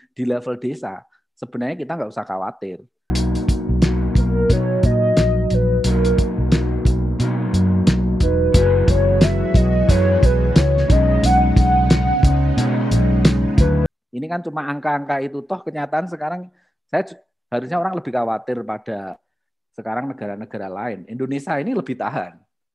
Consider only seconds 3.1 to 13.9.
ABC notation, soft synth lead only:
X:1
M:4/4
L:1/8
Q:"Swing 16ths" 1/4=89
K:B
V:1 name="Soft synth lead"
z3 A c d2 B | A2 z4 z B- | B c e d c B c d | f f4 z2 B |]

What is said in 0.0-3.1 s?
di level desa, sebenarnya kita nggak usah khawatir.